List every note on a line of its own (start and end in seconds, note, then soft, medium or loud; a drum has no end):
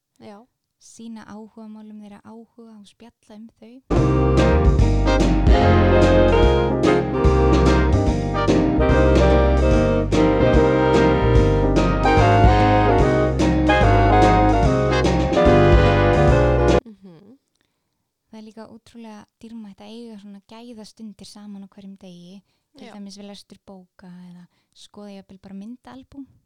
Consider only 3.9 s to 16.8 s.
3.93 4.47 C2 medium
3.93 4.24 C3 soft
3.93 4.79 D#3 medium
3.93 4.25 G3 soft
3.93 4.25 A#3 soft
3.93 4.79 A#3 medium
3.93 3.97 F4 medium
3.93 4.79 G4 medium
3.93 kick soft
3.93 open hi-hat soft
3.97 4.79 C4 medium
3.97 4.26 D#4 medium
4.37 4.66 C3 medium
4.37 4.66 G3 medium
4.37 4.67 A#3 medium
4.37 4.56 D#4 medium
4.37 4.67 D#4 medium
4.37 4.56 G4 medium
4.37 4.56 A#4 medium
4.37 4.56 C5 medium
4.37 snare medium
4.37 closed hi-hat medium
4.51 4.64 D#2 medium
4.64 4.78 C#2 medium
4.64 kick medium
4.64 open hi-hat soft
4.78 5.57 G1 medium
4.78 5.08 C3 medium
4.78 5.08 G3 medium
4.78 5.08 A#3 soft
4.78 5.09 D#4 medium
4.78 kick soft
4.78 open hi-hat soft
5.06 5.18 A#3 medium
5.06 5.19 C4 medium
5.06 5.19 D4 medium
5.06 5.15 D#4 medium
5.06 5.19 D#4 medium
5.06 5.15 G4 medium
5.06 5.19 G4 medium
5.06 5.15 A#4 medium
5.06 5.15 C5 loud
5.19 5.48 C3 medium
5.19 5.49 G3 medium
5.19 5.49 A#3 medium
5.19 5.49 D#4 medium
5.19 snare medium
5.19 closed hi-hat medium
5.46 5.60 G#3 medium
5.46 5.60 C4 medium
5.46 5.60 D#4 medium
5.46 5.60 F4 medium
5.46 5.60 G4 medium
5.46 kick medium
5.46 crash medium
5.52 5.88 G#3 medium
5.52 5.88 C4 medium
5.52 5.88 D#4 medium
5.52 5.88 F4 medium
5.61 6.39 F1 medium
5.61 5.89 F2 soft
5.61 5.90 D#3 soft
5.61 5.90 G#3 soft
5.61 5.90 C4 soft
5.61 6.76 D#4 medium
5.61 6.76 F4 medium
5.61 6.76 G#4 medium
5.61 6.76 C5 loud
5.88 6.01 G#3 medium
5.88 6.01 C4 medium
5.88 6.01 D#4 medium
5.88 6.01 F4 medium
5.88 6.01 G4 medium
5.92 6.31 G#3 medium
5.92 6.31 D#4 medium
5.92 6.31 F4 medium
5.92 6.31 C5 loud
6.01 6.30 F2 medium
6.01 6.30 D#3 medium
6.01 6.31 G#3 medium
6.01 6.31 C4 medium
6.01 snare medium
6.01 closed hi-hat medium
6.28 open hi-hat soft
6.32 6.69 G#3 medium
6.32 6.69 D#4 medium
6.32 6.69 F4 medium
6.32 6.69 A#4 medium
6.42 7.21 C2 medium
6.42 6.71 F2 soft
6.42 6.71 D#3 soft
6.42 6.72 G#3 medium
6.42 6.72 C4 soft
6.42 kick soft
6.42 open hi-hat soft
6.70 6.82 G#3 medium
6.70 6.82 C4 medium
6.70 6.83 D#4 medium
6.70 6.83 F4 medium
6.70 6.83 G4 medium
6.83 7.12 F2 medium
6.83 7.12 D#3 medium
6.83 7.12 G#3 medium
6.83 7.13 C4 medium
6.83 6.98 C4 medium
6.83 6.98 D#4 medium
6.83 6.98 G#4 medium
6.83 snare medium
6.83 closed hi-hat medium
6.87 6.99 F3 medium
7.14 7.91 D#3 medium
7.14 7.91 A#3 medium
7.14 7.91 C4 medium
7.14 7.91 G4 medium
7.24 7.89 C2 medium
7.24 7.53 C3 soft
7.24 7.53 G3 soft
7.24 7.54 A#3 soft
7.24 7.54 D#4 soft
7.24 kick soft
7.24 open hi-hat soft
7.52 snare medium
7.65 7.94 C3 medium
7.65 7.95 G3 medium
7.65 7.95 A#3 medium
7.65 7.84 D#4 medium
7.65 7.95 D#4 medium
7.65 7.84 G4 medium
7.65 7.84 A#4 medium
7.65 7.84 C5 medium
7.65 snare medium
7.65 closed hi-hat medium
7.92 8.06 G2 medium
7.92 8.05 A#3 medium
7.92 8.06 C4 medium
7.92 8.06 D4 medium
7.92 8.06 D#4 medium
7.92 8.06 G4 medium
7.92 open hi-hat soft
8.06 8.58 G1 medium
8.06 8.35 C3 medium
8.06 8.36 G3 medium
8.06 8.36 A#3 medium
8.06 8.36 D#4 medium
8.06 kick soft
8.06 open hi-hat soft
8.34 8.44 D#4 medium
8.34 8.44 G4 medium
8.34 8.44 A#4 medium
8.34 8.44 D5 medium
8.47 8.77 C3 medium
8.47 8.76 G3 medium
8.47 8.72 A#3 medium
8.47 8.77 A#3 medium
8.47 8.73 C4 medium
8.47 8.73 D4 medium
8.47 8.77 D#4 medium
8.47 8.73 D#4 medium
8.47 8.73 G4 medium
8.47 snare medium
8.47 closed hi-hat medium
8.62 8.75 A#1 medium
8.76 8.88 B1 medium
8.76 8.91 C4 medium
8.80 8.91 G4 medium
8.80 8.91 A#4 medium
8.80 8.91 D#5 medium
8.89 9.67 C2 medium
8.89 9.18 C3 soft
8.89 9.18 G3 soft
8.89 9.14 A#3 medium
8.89 9.19 A#3 soft
8.89 9.14 C4 soft
8.89 9.14 D4 medium
8.89 9.08 D#4 medium
8.89 9.14 D#4 soft
8.89 9.19 D#4 soft
8.89 9.07 G4 medium
8.89 9.14 G4 medium
8.89 9.07 A#4 medium
8.89 9.07 C5 medium
8.89 kick soft
8.89 open hi-hat soft
8.94 9.19 A#3 medium
8.94 9.19 D#4 medium
8.94 9.19 G4 medium
8.94 9.19 C5 medium
9.15 snare medium
9.15 ride medium
9.20 9.56 C4 medium
9.20 9.57 G4 medium
9.20 9.56 A#4 medium
9.20 9.56 D5 loud
9.30 9.58 C3 medium
9.30 9.59 G3 medium
9.30 9.59 A#3 medium
9.30 9.59 D#4 medium
9.57 open hi-hat soft
9.61 10.01 A#3 medium
9.61 10.00 D#4 medium
9.61 10.01 G4 medium
9.61 10.01 C5 medium
9.71 10.35 G1 medium
9.71 10.00 C3 soft
9.71 10.00 G3 soft
9.71 10.01 A#3 medium
9.71 10.01 D#4 medium
9.71 kick soft
9.71 open hi-hat soft
10.11 10.40 C3 medium
10.11 10.41 G3 medium
10.11 10.41 A#3 medium
10.11 10.41 D#4 medium
10.11 snare medium
10.11 closed hi-hat medium
10.16 10.40 G3 medium
10.16 10.39 C4 medium
10.16 10.39 D#4 medium
10.16 10.40 A#4 medium
10.39 10.52 B1 medium
10.39 10.52 A#3 medium
10.39 10.52 C4 medium
10.39 10.52 D4 medium
10.39 10.92 D#4 medium
10.39 10.52 D#4 medium
10.39 10.92 G4 medium
10.39 10.92 A#4 medium
10.39 10.52 A#4 medium
10.39 10.92 C5 medium
10.39 10.55 C5 medium
10.43 10.55 A#3 medium
10.43 10.56 D#4 medium
10.43 10.55 G4 medium
10.52 11.17 C2 medium
10.52 10.81 C3 soft
10.52 10.82 G3 soft
10.52 10.82 A#3 soft
10.52 10.82 D#4 soft
10.52 kick soft
10.52 open hi-hat medium
10.57 11.78 G3 medium
10.57 11.78 C4 medium
10.57 11.78 D#4 medium
10.57 11.78 A#4 medium
10.93 11.22 C3 medium
10.93 11.23 G3 medium
10.93 11.23 A#3 medium
10.93 11.13 D#4 medium
10.93 11.23 D#4 medium
10.93 11.13 G4 medium
10.93 11.13 A#4 medium
10.93 11.13 C5 medium
10.93 snare medium
10.93 closed hi-hat medium
11.21 11.34 A#1 medium
11.34 12.13 G1 medium
11.34 11.63 C3 soft
11.34 11.64 G3 medium
11.34 11.64 A#3 medium
11.34 11.64 D#4 medium
11.34 kick soft
11.34 open hi-hat soft
11.62 11.75 A#3 medium
11.62 11.75 C4 medium
11.62 11.75 D4 medium
11.62 11.75 D#4 medium
11.62 11.76 G4 medium
11.76 12.05 C3 medium
11.76 12.05 G3 medium
11.76 12.05 A#3 medium
11.76 12.16 D#4 medium
11.76 12.05 D#4 medium
11.76 12.17 G4 medium
11.76 12.17 A#4 medium
11.76 12.18 D#5 medium
11.76 snare medium
11.76 closed hi-hat soft
12.03 12.16 A#3 medium
12.03 12.16 C4 medium
12.03 12.16 D#4 medium
12.03 12.18 D#4 medium
12.03 12.16 F#4 medium
12.03 12.16 G#4 medium
12.03 12.18 A#4 medium
12.03 12.18 C5 medium
12.03 12.18 G5 loud
12.03 open hi-hat soft
12.17 12.95 G#1 medium
12.17 12.46 G#2 soft
12.17 12.46 F#3 soft
12.17 12.47 C4 soft
12.17 12.46 D4 medium
12.17 12.36 D#4 medium
12.17 12.47 D#4 soft
12.17 12.36 F#4 medium
12.17 12.36 G#4 medium
12.17 12.46 A#4 medium
12.17 12.36 C5 medium
12.17 kick soft
12.17 open hi-hat soft
12.21 12.46 F#4 medium
12.21 12.46 F5 loud
12.44 12.87 D#4 medium
12.44 12.87 G#4 medium
12.44 12.87 C5 medium
12.44 12.87 F#5 loud
12.44 kick medium
12.44 crash medium
12.59 12.87 G#2 medium
12.59 12.87 F#3 medium
12.59 12.88 C4 medium
12.59 12.88 D#4 medium
12.85 13.37 A#3 medium
12.85 13.37 C4 medium
12.85 13.01 D4 medium
12.85 13.37 D#4 medium
12.85 13.38 F#4 medium
12.85 13.01 F#4 medium
12.85 13.38 G#4 medium
12.85 13.01 A#4 medium
12.85 13.01 F5 medium
12.98 13.77 C2 medium
12.98 13.28 G#2 soft
12.98 13.28 F#3 soft
12.98 13.29 C4 soft
12.98 13.26 C4 medium
12.98 13.29 D#4 soft
12.98 13.26 G#4 medium
12.98 kick soft
12.98 open hi-hat medium
13.02 13.26 F#4 medium
13.02 13.26 D#5 medium
13.39 13.69 G#2 medium
13.39 13.69 F#3 medium
13.39 13.70 C4 medium
13.39 13.70 D#4 medium
13.39 snare medium
13.39 closed hi-hat medium
13.67 14.19 D#4 medium
13.67 14.19 F#4 medium
13.67 13.82 F#4 medium
13.67 14.19 G#4 medium
13.67 14.19 C5 medium
13.67 13.82 C5 medium
13.67 13.82 D#5 medium
13.67 13.82 G#5 loud
13.67 open hi-hat soft
13.81 14.59 G#1 medium
13.81 14.10 G#2 soft
13.81 14.10 F#3 soft
13.81 14.11 C4 soft
13.81 14.09 D4 medium
13.81 14.11 D#4 soft
13.81 14.09 F#4 medium
13.81 14.10 A#4 medium
13.81 14.10 F5 medium
13.81 kick soft
13.81 open hi-hat soft
14.08 14.21 A#3 medium
14.08 14.21 C4 medium
14.08 14.21 D#4 medium
14.08 14.48 D#4 medium
14.08 14.21 F#4 medium
14.08 14.22 G#4 medium
14.08 14.48 G#4 medium
14.08 14.48 C5 medium
14.08 14.48 F#5 loud
14.22 14.51 G#2 medium
14.22 14.51 F#3 medium
14.22 14.51 C4 medium
14.22 14.40 D#4 medium
14.22 14.51 D#4 medium
14.22 14.40 F#4 medium
14.22 14.41 G#4 medium
14.22 14.40 C5 medium
14.22 snare medium
14.22 closed hi-hat medium
14.49 14.64 D4 medium
14.49 14.64 A#4 medium
14.49 14.64 F5 medium
14.49 open hi-hat soft
14.53 14.64 F#4 medium
14.62 15.27 C2 medium
14.62 14.92 G#2 soft
14.62 14.93 F#3 soft
14.62 14.93 C4 soft
14.62 14.92 C4 medium
14.62 14.93 D#4 soft
14.62 14.92 F#4 medium
14.62 14.92 G#4 medium
14.62 14.92 D#5 medium
14.62 kick soft
14.62 open hi-hat soft
14.90 15.03 A#3 soft
14.90 15.03 C4 soft
14.90 15.00 D#4 medium
14.90 15.03 D#4 soft
14.90 15.00 F#4 medium
14.90 15.04 F#4 medium
14.90 15.00 G#4 medium
14.90 15.04 G#4 medium
14.90 15.00 C5 loud
15.04 15.33 G#2 medium
15.04 15.33 F#3 medium
15.04 15.33 C4 medium
15.04 15.33 D#4 medium
15.04 snare medium
15.04 closed hi-hat medium
15.18 snare soft
15.31 15.71 F4 medium
15.31 15.71 D5 loud
15.31 muted upright bass stroke soft
15.31 snare soft
15.35 15.72 B3 medium
15.35 15.72 G#4 medium
15.45 16.09 G1 medium
15.45 15.74 G3 soft
15.45 15.70 G#3 medium
15.45 15.74 B3 medium
15.45 15.70 B3 medium
15.45 15.70 D4 medium
15.45 16.60 F4 loud
15.45 15.70 F4 medium
15.45 15.74 F4 soft
15.45 16.60 G4 loud
15.45 15.70 G4 medium
15.45 16.60 G#4 loud
15.45 15.75 G#4 soft
15.45 16.60 B4 loud
15.45 kick soft
15.45 open hi-hat soft
15.72 kick medium
15.72 crash medium
15.76 16.13 G#3 medium
15.76 16.13 D4 medium
15.76 16.13 F4 medium
15.76 16.13 B4 medium
15.86 16.15 G3 medium
15.86 16.14 B3 medium
15.86 16.15 F4 medium
15.86 16.15 G#4 medium
16.13 16.26 D2 medium
16.13 16.28 B3 medium
16.13 16.28 F4 medium
16.13 16.28 G#4 medium
16.13 16.28 D5 medium
16.13 open hi-hat soft
16.27 16.79 B1 medium
16.27 16.56 G3 soft
16.27 16.56 B3 soft
16.27 16.57 F4 soft
16.27 16.57 G#4 medium
16.27 kick soft
16.27 open hi-hat medium
16.31 16.55 G#3 medium
16.31 16.55 D4 medium
16.31 16.55 F4 medium
16.31 16.55 C5 medium
16.58 16.70 G#3 medium
16.58 16.70 D4 medium
16.58 16.70 F4 medium
16.58 16.70 B4 medium
16.68 16.79 G3 medium
16.68 16.79 B3 medium
16.68 16.79 D4 medium
16.68 16.79 F4 medium
16.68 16.79 G#4 medium
16.68 snare medium
16.68 closed hi-hat medium
16.72 16.79 G#3 medium
16.72 16.79 F4 medium
16.72 16.79 B4 medium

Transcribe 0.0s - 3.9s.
já. sína áhuga málum þeirra áhuga og spjalla um þau.